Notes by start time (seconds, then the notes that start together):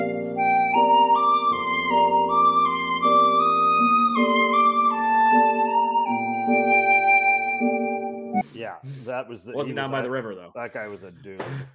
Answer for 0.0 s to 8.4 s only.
Already playing: A#1 C4 G4 A#4 D5 F5
0.37 G5
0.74 C4 G4 A#4 D5 A#5
1.15 D6
1.50 F2 C6
1.89 C4 G4 A#4 D5 A#5
2.28 D6
2.65 C6
3.01 C4 G4 A#4 D5 D6
3.40 D#6
3.78 D#2
4.15 A#3 G4 A4 D5 C6
4.53 D6
4.90 A5
5.31 A#3 G4 A4 D5
5.66 A#5
6.05 A#2 G5
6.47 A#3 G4 A4 D5
7.60 A#3 G4 A4 D5
8.33 G#2 F#5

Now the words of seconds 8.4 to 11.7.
Yeah, that was the wasn't down was by a- the river though. That guy was a dude.